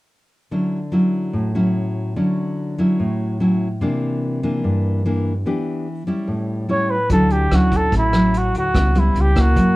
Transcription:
0.51 D3 F#3 C#4 E4
0.92 F#3 C#4 E4
1.33 A2
1.55 F#3 C#4 E4
2.16 D3 F#3 C#4 E4
2.78 F#3 C#4 E4
3.00 A2
3.40 F#3 C#4 E4
3.81 C3 E3 A#3 D4
4.43 E3 A#3 D4
4.64 G2
5.06 E3 A#3 D4
5.46 E3 B3 D4 G4
6.07 G3 C#4 E4
6.28 A2
6.69 G3 C#4 E4 C#5
6.90 B4
7.09 D2 D3 F#3 C#4 E4 A4, kick, closed hi-hat
7.30 G4, closed hi-hat
7.51 D2 F#3 C#4 E4 F#4, cross-stick, closed hi-hat
7.72 kick, closed hi-hat
7.76 A4
7.92 A1 A2, kick, closed hi-hat
7.97 E4
8.13 F#3 C#4 E4, cross-stick, closed hi-hat
8.34 F#4, closed hi-hat
8.54 D2, closed hi-hat
8.59 F#4
8.74 C#2 C#3 G3 B3 E4, kick, cross-stick, closed hi-hat
8.95 G3 B3 E4, closed hi-hat
9.15 C#2, closed hi-hat
9.21 G4
9.35 A#3 E4, kick, cross-stick, closed hi-hat
9.40 F#4
9.56 F#2 F#3, kick, closed hi-hat

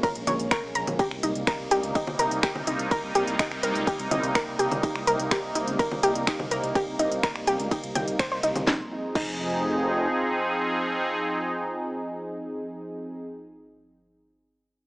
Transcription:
Already playing: G#3 A#3 C#4
0.03 A#4 A#5, kick, closed hi-hat, ride
0.15 A#1, closed hi-hat
0.27 A#1 C#5 C#6, closed hi-hat, low conga
0.39 A#1, closed hi-hat
0.51 A#4 A#5, finger snap, kick, closed hi-hat, ride
0.63 A#1
0.75 A#1 A#5 A#6, closed hi-hat
0.87 A#1, closed hi-hat, low conga
0.99 C3 G3 A#3 D#4 G4 G5, kick, closed hi-hat, ride
1.11 C2, finger snap
1.23 C2 D#4 D#5, closed hi-hat
1.35 C2, closed hi-hat
1.47 A#4 A#5, finger snap, kick, closed hi-hat, ride
1.59 C2
1.71 C2 G4 G5, closed hi-hat
1.83 C#2, closed hi-hat
1.95 D#4 D#5, kick, closed hi-hat, ride
2.07 C2, low conga
2.19 C2 A#4 A#5, closed hi-hat
2.31 C2, closed hi-hat
2.43 G4 G5, finger snap, kick, closed hi-hat, ride
2.55 C2, low conga
2.67 C2 D#4 D#5, closed hi-hat
2.79 C2, closed hi-hat
2.91 A#4 A#5, kick, closed hi-hat, ride
3.03 C2
3.15 C2 G4 G5, closed hi-hat
3.27 C2, closed hi-hat
3.39 D#4 D#5, finger snap, kick, closed hi-hat, ride
3.51 C2, finger snap
3.63 C2 A#4 A#5, closed hi-hat
3.75 C#2, closed hi-hat
3.87 G4 G5, kick, closed hi-hat, ride
3.99 C2, closed hi-hat
4.11 C2 D#4 D#5, closed hi-hat, low conga
4.23 C2, closed hi-hat
4.35 A#4 A#5, finger snap, kick, closed hi-hat, ride
4.47 C2
4.59 C2 G4 G5, closed hi-hat
4.71 C2, closed hi-hat, low conga
4.83 D#4 D#5, kick, closed hi-hat, ride
4.95 C2, finger snap
5.07 C2 A#4 A#5, closed hi-hat
5.20 C2, closed hi-hat
5.31 G4 G5, finger snap, kick, closed hi-hat, ride
5.43 C2
5.55 C2 D#4 D#5, closed hi-hat
5.68 C#2, closed hi-hat
5.79 A#4 A#5, kick, closed hi-hat, ride
5.91 C2, low conga
6.03 C2 G4 G5, closed hi-hat
6.15 C2, closed hi-hat
6.27 D#4 D#5, finger snap, kick, closed hi-hat, ride
6.39 C2, low conga
6.51 C2 A#4 A#5, closed hi-hat
6.63 C2, closed hi-hat
6.75 G4 G5, kick, closed hi-hat, ride
6.88 C2
6.99 C2 D#4 D#5, closed hi-hat
7.12 C2, closed hi-hat
7.23 A#4 A#5, finger snap, kick, closed hi-hat, ride
7.36 C2, finger snap
7.47 C2 G4 G5, closed hi-hat
7.60 C#2, closed hi-hat
7.71 D#4 D#5, kick, closed hi-hat, ride
7.84 C2, closed hi-hat
7.95 C2 G5 G6, closed hi-hat, low conga
8.08 C2, closed hi-hat
8.19 C5 C6, finger snap, kick, closed hi-hat, ride
8.32 C2 C5 C6
8.43 C2 D#4 D#5, closed hi-hat
8.56 C2, closed hi-hat, low conga
8.67 F1 F3 C4 D#4 G#4, kick, snare
9.15 F1 D#4, kick, crash

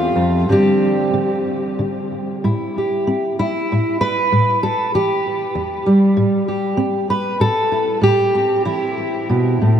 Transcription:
Already playing: E2 A3 C4 F4
0.16 F2
0.49 G2 D3 G3 C4 G4
1.13 D3
1.79 D3
2.44 A2 E4
2.78 G4
3.07 C4
3.39 E4
3.72 A2
4.01 B4
4.32 A2
4.63 A4
4.95 E3 G4
5.55 E2
5.86 G3
6.17 A2
6.48 G4
6.77 C4
7.10 B4
7.40 A2 A4
7.72 E4
8.01 A2 G4
8.35 C4
8.65 E3 E4
9.29 B2
9.62 A2

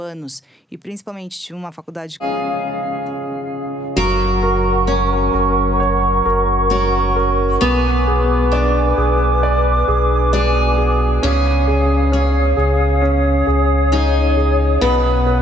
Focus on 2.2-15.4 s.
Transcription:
Already playing: C#3 F3 G#3 C#4 F4 G#4 C#5 D#5 F5
3.95 F#1 F#3 A#4 F#5 C#6
4.43 A#4
4.87 C#4 C#5
5.34 F#1 A#4
5.80 C#5
6.26 F#1 A#4
6.70 C#4 F#4 A#4 C#5
7.16 A#4
7.61 B1 B3 G#4 B4 G#5 D6
8.07 G#4
8.52 D4 D5
8.97 B1 G#4
9.43 D5
9.88 B1 G#4
10.33 D4 F#4 G#4 D5
10.78 G#4
11.23 C#2 C#3 C#4 G#4 C#5 F5 D#6
11.67 G#4
12.12 C#4
12.57 C#2 G#4
13.02 C#4
13.47 C#2 G#4
13.92 C#4 D#4 G#4
14.37 G#4
14.81 B1 B2 B3 B4 F#5
15.26 B4

